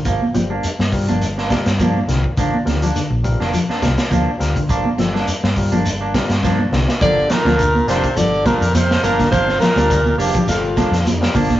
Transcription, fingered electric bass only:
X:1
M:4/4
L:1/16
Q:"Swing 16ths" 1/4=104
K:Gm
V:1 name="Fingered electric bass" clef=bass
G,,, z G,,,2 z G,,2 G,,,4 G,,3 C,, z | G,,, z D,,2 z B,,,2 F,,, z2 C,, z D,, z D,, z | G,,, z G,,,2 z G,,2 G,,,4 G,,3 C,, z | G,,,2 z D,,3 F,,, z G,,,3 F,,3 G,,,2 |
G,,,2 z D,,3 F,,, z G,,,3 F,,3 G,,,2 |]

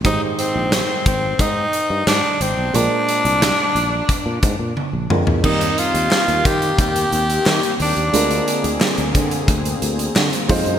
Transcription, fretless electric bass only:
X:1
M:4/4
L:1/16
Q:1/4=89
K:Bbmix
V:1 name="Fretless electric bass" clef=bass
A,,, z2 B,,,2 z A,,,2 A,,2 z G,, A,, z A,,, =B,,, | B,,, z2 C,,2 z B,,,2 z B,, A,, B,, z B,,, F,, =E,, | E,,2 z E,, z E,, E,2 E,,2 E,,2 E, z E,, E,, | D,,2 z D,, z D,, D,2 D,,2 D,,2 D, z F,, _G,, |]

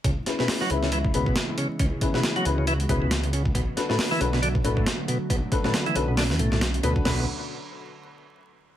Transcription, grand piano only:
X:1
M:4/4
L:1/16
Q:"Swing 16ths" 1/4=137
K:Bdor
V:1 name="Grand piano"
z2 [CEGB] [CEGB]2 z [CEGB] z3 [CEGB] z4 z | z2 [CEGB] [CEGB]2 z [CEGB] z3 [CEGB] z4 z | z2 [DFAB] [DFAB]2 z [DFAB] z3 [DFAB] z4 z | z2 [DFAB] [DFAB]2 z [DFAB] z6 z [DFAB]2 |
[DFAB]2 z12 z2 |]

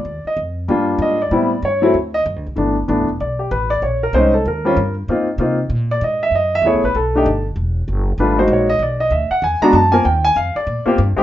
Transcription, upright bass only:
X:1
M:4/4
L:1/8
Q:"Swing" 1/4=192
K:Gphr
V:1 name="Upright bass" clef=bass
E,, z F,,2 G,,2 A,,2 | =A,,2 G,,2 D,,2 (3^F,, D,, C,, | G,,,2 (3=A,,, G,,, =E,,, =B,,,2 A,,,2 | B,,,2 C,,2 E,,2 G,,2 |
A,,2 C,2 B,,2 A,,2 | _G,,2 (3_F,, _D,, =A,,, =B,,,2 =G,,,2 | =E,,,2 ^F,,,2 ^G,,,2 ^A,,,2 | =B,,,2 D,, z =E,, z ^F,,2 |
E,,2 F,, z B,, z G,, z |]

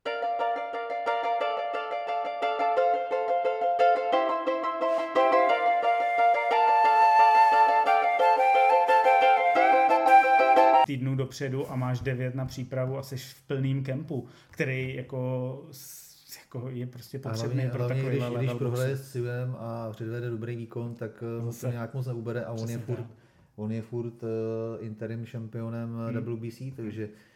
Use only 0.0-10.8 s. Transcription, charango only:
X:1
M:2/4
L:1/16
Q:1/4=88
K:Bblyd
V:1 name="Charango"
[Bdf] [df] [Bdf] [df] [Bdf] [df] [Bdf] [Bdf] | [Adf] [df] [Adf] [df] [Adf] [df] [Adf] [Adf] | [Acf] [cf] [Acf] [cf] [Acf] [cf] [Acf] [Acf] | [EGcec'] [Eec'] [Ecec'] [Eec'] [Ecec'] [Eec'] [EGcec'] [EGcec'] |
[Bdf] [df] [Bdf] [df] [Bdf] [Bdf] [Bdf] [df] | [Adf] [df] [Adf] [df] [Adf] [Adf] [Adf] [df] | [Acf] [cf] [Acf] [cf] [Acf] [Acf] [Acf] [cf] | [EGceg] [Ecg] [Eceg] [Ecg] [Eceg] [EGceg] [EGceg] [Ecg] |]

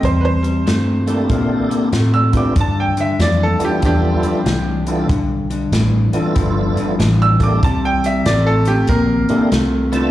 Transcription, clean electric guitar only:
X:1
M:4/4
L:1/8
Q:"Swing" 1/4=95
K:Cmix
V:1 name="Clean electric guitar" clef=bass
[C,G,] [C,G,] [C,A,] [C,A,] [C,B,] [C,B,] [C,A,] [C,A,] | [G,,D,] [G,,D,] [G,,E,] [G,,E,] [G,,F,] [G,,F,] [G,,E,] [G,,E,] | [G,,D,] [G,,D,] [G,,E,] [G,,E,] [G,,F,] [G,,F,] [G,,E,] [G,,E,] | [C,G,] [C,G,] [C,A,] [C,A,] [C,B,] [C,B,] [C,A,] [C,A,] |]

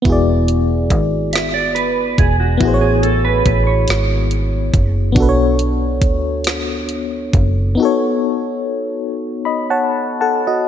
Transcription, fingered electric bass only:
X:1
M:6/8
L:1/8
Q:3/8=47
K:Bdor
V:1 name="Fingered electric bass" clef=bass
E,,,2 G,,,3 E,,, | A,,,2 A,,, G,,,2 F,,, | B,,,2 D,,3 F,,, | z6 |]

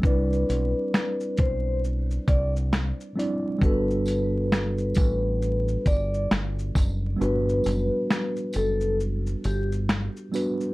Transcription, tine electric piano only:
X:1
M:4/4
L:1/8
Q:"Swing 16ths" 1/4=67
K:G
V:1 name="Tine electric piano"
[G,CDEd]6- [G,CDEd] [G,CDEd] | [G,B,DFA]8 | [G,B,DFB]6- [G,B,DFB] [G,B,DFB] |]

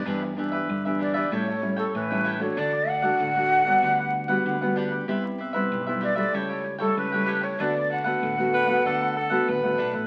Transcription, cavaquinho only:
X:1
M:4/4
L:1/16
Q:1/4=96
K:G
V:1 name="Cavaquinho"
[DGBe] z [DGBe] [GBe]2 [GBe] [DGBe] [GBe] [EA^cg] [Acg] z [Acg]2 [Acg] [EAcg] [Acg] | [DAdf] z [DAdf] [Adf]2 [Adf] [DAdf] [Adf] [DGBf] [GBf] z [GBf]2 [GBf] [DGBf] [GBf] | [GBce] z [GBce] [Bce]2 [Bce] [GBce] [Bce] [GA^cg] [Acg] z [Acg]2 [Acg] [GAcg] [Acg] | [DABf] z [DABf] [ABf]2 [ABf] [DABf] [ABf] [DABf] [ABf] z [ABf]2 [ABf] [DABf] [ABf] |]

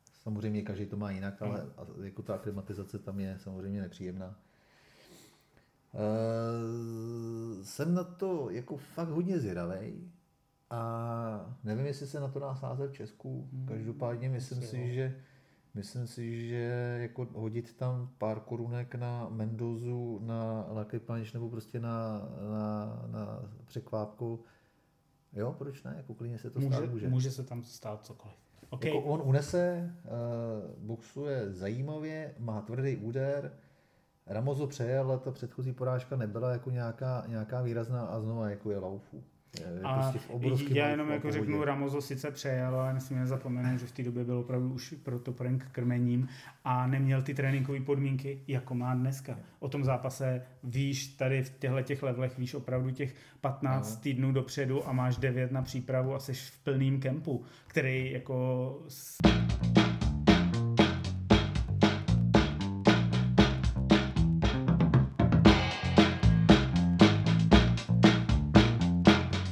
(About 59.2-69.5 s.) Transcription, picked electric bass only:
X:1
M:4/4
L:1/16
Q:1/4=116
K:F
V:1 name="Picked electric bass" clef=bass
B,,,2 z B,,,3 D,,2 F,,2 B,,2 F,,,2 _G,,,2 | G,,,2 z G,,,3 B,,,2 D,,2 G,,2 B,,,2 =B,,,2 | C,,2 z C,,3 E,,2 z C, C,, D,, C,, z B,,, A,,, | F,,,2 z F,,,3 A,,,2 C,,2 F,,2 _A,,,2 =A,,,2 |
B,,,2 z B,,,3 D,,2 B,,2 F,,2 F,,,2 _G,,,2 |]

